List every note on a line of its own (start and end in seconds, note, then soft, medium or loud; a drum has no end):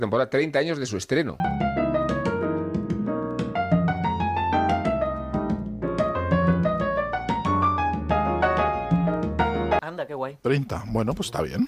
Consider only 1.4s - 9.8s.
1.44 2.20 C#2 medium
1.44 1.60 F#5 medium
1.44 high conga medium
1.60 1.77 F5 medium
1.60 high conga medium
1.76 2.38 E3 medium
1.76 2.39 B3 soft
1.76 2.39 D#4 medium
1.76 1.93 E5 medium
1.76 high conga soft
1.93 2.09 D#5 medium
1.93 high conga soft
2.09 2.25 C#5 medium
2.09 high conga medium
2.25 2.71 F#2 medium
2.25 2.56 A#4 medium
2.25 high conga medium
2.41 3.03 E3 medium
2.41 3.04 G#3 medium
2.41 3.04 A#3 medium
2.41 3.04 D#4 medium
2.41 high conga soft
2.58 high conga soft
2.74 3.50 B1 medium
2.74 high conga medium
2.90 high conga medium
3.06 3.53 A#3 medium
3.06 3.53 C#4 medium
3.06 3.54 D#4 medium
3.06 high conga soft
3.23 high conga soft
3.39 high conga loud
3.55 4.01 F#2 medium
3.55 3.71 F5 medium
3.55 high conga soft
3.71 3.87 D#5 medium
3.71 high conga soft
3.71 low conga medium
3.88 4.04 F#5 medium
3.88 high conga soft
3.88 low conga medium
4.04 4.80 F2 medium
4.04 4.20 A#5 loud
4.04 high conga medium
4.20 4.36 G#5 medium
4.20 high conga medium
4.36 4.52 A5 medium
4.36 high conga soft
4.52 5.32 G3 medium
4.52 5.32 A3 medium
4.52 5.32 D#4 medium
4.52 4.69 G5 loud
4.52 high conga soft
4.69 4.85 F5 medium
4.69 high conga medium
4.85 5.16 C2 medium
4.85 5.01 E5 medium
4.85 high conga loud
5.01 5.47 D#5 medium
5.01 high conga soft
5.18 5.33 C2 medium
5.18 high conga soft
5.33 6.10 A#1 medium
5.33 5.48 G3 medium
5.33 5.48 A3 soft
5.33 5.49 D#4 medium
5.33 high conga medium
5.50 high conga medium
5.66 high conga soft
5.82 6.46 F3 medium
5.82 6.46 G#3 medium
5.82 6.47 C#4 medium
5.82 high conga soft
5.98 6.15 D#5 medium
5.98 high conga medium
6.15 6.60 F2 medium
6.15 6.31 C5 medium
6.15 high conga soft
6.31 6.47 C#5 loud
6.31 high conga soft
6.31 low conga medium
6.47 6.62 F3 soft
6.47 6.62 G#3 soft
6.47 6.63 C#4 soft
6.47 6.64 B4 medium
6.47 high conga soft
6.47 low conga medium
6.63 7.39 A#1 medium
6.63 6.80 D#5 medium
6.63 high conga medium
6.80 6.96 C#5 medium
6.80 high conga medium
6.96 7.12 D5 medium
6.96 high conga soft
7.13 7.29 F#5 medium
7.13 high conga soft
7.29 7.45 A#5 medium
7.29 high conga loud
7.45 7.75 F#2 medium
7.45 8.22 F#3 medium
7.45 8.22 G#3 medium
7.45 8.22 D4 medium
7.45 7.61 C#6 loud
7.45 high conga loud
7.61 7.77 D6 loud
7.61 high conga soft
7.77 7.92 E2 medium
7.77 7.87 G#5 loud
7.77 high conga soft
7.93 8.68 D#2 loud
7.93 high conga medium
8.09 8.40 G#4 medium
8.09 8.40 D#5 medium
8.09 8.40 F5 medium
8.09 8.40 G#5 loud
8.09 high conga medium
8.25 9.51 F#3 medium
8.25 9.51 G#3 medium
8.25 9.51 C#4 soft
8.25 9.52 F4 medium
8.25 high conga soft
8.41 8.58 F#4 medium
8.41 8.58 C#5 medium
8.41 8.57 D#5 medium
8.41 8.58 F#5 loud
8.41 high conga soft
8.57 9.04 G#4 medium
8.57 9.04 D#5 medium
8.57 9.04 F5 medium
8.57 9.03 G#5 loud
8.57 high conga medium
8.73 9.19 A#1 medium
8.73 high conga soft
8.91 high conga soft
8.91 low conga medium
9.07 9.23 D#4 medium
9.07 9.23 G#4 medium
9.07 9.23 A#4 medium
9.07 9.23 D#5 medium
9.07 high conga soft
9.22 9.79 D#2 loud
9.22 high conga medium
9.39 9.69 A#4 medium
9.39 9.69 F5 medium
9.39 9.70 F#5 medium
9.39 9.69 A#5 loud
9.39 high conga medium
9.54 9.79 F#3 medium
9.54 9.79 G#3 medium
9.54 9.79 C#4 medium
9.54 9.79 F4 medium
9.54 high conga soft
9.71 9.79 G#4 medium
9.71 9.79 D#5 medium
9.71 9.79 F5 medium
9.71 9.79 G#5 loud
9.71 high conga soft